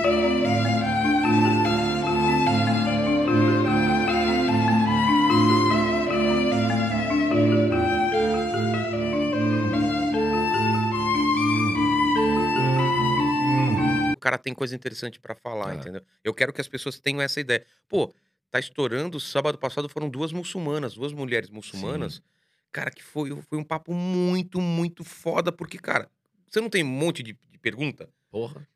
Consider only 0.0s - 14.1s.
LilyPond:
<<
  \new Staff \with { instrumentName = "Violin" } { \time 5/4 \key d \dorian \tempo 4 = 149 d''4 f''4 g''4 a''4 f''4 | a''4 f''4 d''4 c''4 g''4 | f''4 a''4 b''4 c'''4 e''4 | d''4 f''4 e''4 d''4 g''4 |
f''4. e''8 d''4 c''4 f''4 | a''2 c'''4 d'''4 b''4 | a''4. b''4 a''4. g''4 | }
  \new Staff \with { instrumentName = "Marimba" } { \time 5/4 \key d \dorian f'8 c'4 a4 d'8 f'8 g'8 f'4 | f'8 c'4 a4 d'8 f'8 g'8 f'4 | f'8 c'4 a4 d'8 f'8 g'8 f'4 | f'8 c'4 a4 d'8 f'8 g'8 f'4 |
a'8 f'8 g'8 f'4 d'4 e'8 d'4 | a'8 f'8 g'8 f'4 d'4 e'8 d'4 | a'8 f'8 g'8 f'4 d'4 e'8 d'4 | }
  \new Staff \with { instrumentName = "String section" } { \time 5/4 \key d \dorian <d c' f'>1~ <d c' f'>4~ | <d c' f'>1~ <d c' f'>4~ | <d c' f'>1~ <d c' f'>4~ | <d c' f'>1~ <d c' f'>4 |
r1 r4 | r1 r4 | r1 r4 | }
  \new Staff \with { instrumentName = "Cello" } { \clef bass \time 5/4 \key d \dorian d,4 a,4 d,8 r8 a,4 d,4 | d,4 a,4 d,8 r8 a,4 d,4 | d,4 a,4 d,8 r8 a,4 d,4 | d,4 a,4 d,8 r8 a,4 e,8 d,8 |
d,4 a,4 d,4 a,4 d,4 | d,4 a,4 d,4 a,4 d,4 | d,4 c4 d,4 c4 d,4 | }
>>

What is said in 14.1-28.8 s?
cara tem coisa interessante pra falar, Ah. entendeu? Eu quero que as pessoas tenham essa ideia. Pô, tá estourando. Sábado passado foram duas muçulmanas, duas mulheres muçulmanas. Cara, que foi, foi um papo muito, muito foda, porque, cara, você não tem um monte de, de pergunta? Porra.